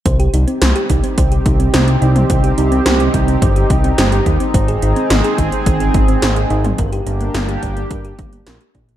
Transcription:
<<
  \new Staff \with { instrumentName = "Synth arpeggio sound" } { \time 4/4 \key c \minor \tempo 4 = 107 c''16 g'16 ees'16 c'16 c''16 g'16 ees'16 c'16 c''16 g'16 ees'16 c'16 c''16 g'16 ees'16 c'16 | c''16 g'16 ees'16 c'16 c''16 g'16 ees'16 c'16 c''16 g'16 ees'16 c'16 c''16 g'16 ees'16 c'16 | c''16 aes'16 ees'16 c'16 c''16 aes'16 ees'16 c'16 c''16 aes'16 ees'16 c'16 c''16 aes'16 ees'16 c'16 | bes'16 g'16 d'16 bes16 bes'16 g'16 d'16 bes16 bes'16 g'16 d'16 bes16 bes'16 g'16 d'16 bes16 | }
  \new Staff \with { instrumentName = "Analog synth pad" } { \time 4/4 \key c \minor << { <c' g'>1~ | <c' g'>1 | <c' aes'>1 | <bes g'>1 | } \\ { ees'1~ | ees'1~ | ees'1 | d'1 | } >> }
  \new Staff \with { instrumentName = "Analog synth bass" } { \clef bass \time 4/4 \key c \minor c,8 c,8 c,8 c,8 c,8 c,8 c,8 c,8 | c,8 c,8 c,8 c,8 g,,8 c,8 g,,8 ees,8 | aes,,8 aes,,8 aes,,8 aes,,8 aes,,8 aes,,8 aes,,8 aes,,8 | g,,8 g,,8 g,,8 g,,8 g,8 g,,8 bes,,8 bes,,8 | }
  \new DrumStaff \with { instrumentName = "Drums" } \drummode { \time 4/4 <hh bd>16 hh16 hh16 hh16 <hh sn>16 hh16 <hh bd>16 hh16 <hh bd>16 hh16 <hh bd>16 hh16 <hh sn>16 hh16 hh16 <hh toml>16 | <hh bd>16 hh16 hh16 hh16 <hh sn>16 hh16 <hh bd>16 hh16 <hh bd>16 hh16 <hh bd>16 hh16 <hh sn>16 hh16 <hh bd>16 hh16 | <hh bd>16 hh16 hh16 hh16 <hh sn>16 hh16 <hh bd>16 hh16 <hh bd>16 hh16 <hh bd>16 hh16 <hh sn>16 hh16 hh16 <hh toml>16 | <hh bd>16 hh16 hh16 hh16 <hh sn>16 hh16 <hh bd>16 hh16 <hh bd>16 hh16 <hh bd>16 hh16 <hh sn>16 hh16 <hh bd>16 hh16 | }
>>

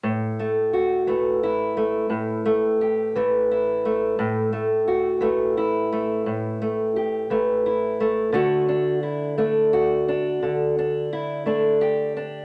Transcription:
\new Staff \with { instrumentName = "Steel-string acoustic guitar" } { \time 12/8 \key d \major \tempo 4. = 58 << { r8 a8 fis'8 a8 e'8 a4 a8 g'8 a8 e'8 a8 | r8 a8 fis'8 a8 e'8 a4 a8 g'8 a8 e'8 a8 | <a d' fis'>8 d'8 e'8 d'8 fis'8 d'4 d'8 e'8 d'8 g'8 d'8 | } \\ { a,4. e4. a,4. e4. | a,4. e4. a,4. e4. | d4. a4. d4. a4. | } >> }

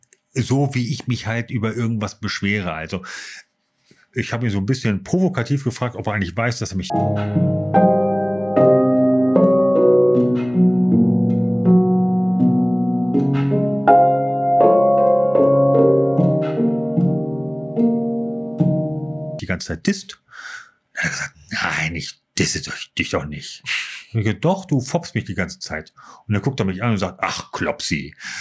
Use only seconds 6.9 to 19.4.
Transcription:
<<
  \new Staff \with { instrumentName = "Felt piano" } { \time 4/4 \key aes \major \tempo 4 = 76 << { r4 g''4 ees''4 des''8 ces''8~ | ces''4. r2 r8 | r4 f''4 des''8 c''8 des''8 bes'8~ | bes'2. r4 | } \\ { r4 <c'' ees''>4 <g' c''>4. <ees' ges'>8~ | <ees' ges'>4. r2 r8 | r4 <aes' c''>4 <f' aes'>4. <des' g'>8~ | <des' g'>2. r4 | } >> }
  \new Staff \with { instrumentName = "Felt piano" } { \clef bass \time 4/4 \key aes \major aes,8 ees8 g4 c4 g4 | b,8 fis8 ais,4 fis4 b,4 | des8 aes8 des4 aes4 des4 | ees8 bes8 ees4 bes4 ees4 | }
>>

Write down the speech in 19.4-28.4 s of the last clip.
die ganze Zeit disst. Er hat gesagt, nein, ich disse dich, dich doch nicht. Und ich gesagt, doch, du foppst mich die ganze Zeit. Und dann guckt er mich an und sagt, ach, Klopsi.